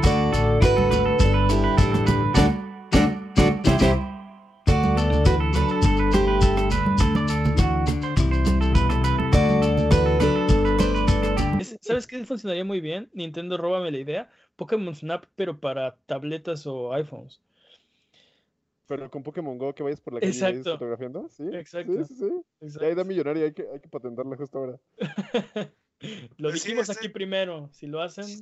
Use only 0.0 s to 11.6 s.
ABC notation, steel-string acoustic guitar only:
X:1
M:4/4
L:1/16
Q:1/4=103
K:Dmix
V:1 name="Steel-string acoustic guitar"
[Ad]4 [FB]4 [DA]2 [EG]2 [DG]3 z | [DFA] z3 [DFA] z2 [DFA] z [EGc] [EGc] z4 z | [Ad]4 [FB]2 [DA]4 [EG]4 z2 | z16 |
[Ad]4 [FB]2 [DA]4 [Bd]4 z2 |]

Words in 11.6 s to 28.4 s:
¿Sabes qué funcionaría muy bien? Nintendo, róbame la idea. Pokémon Snap, pero para tabletas o iPhones. Pero con Pokémon Go que vayas por la calle y fotografiando, ¿sí? Exacto. Sí, sí, sí. Ahí da millonaria, hay que, hay que patentarla justo ahora. lo pues dijimos aquí primero, si lo hacen,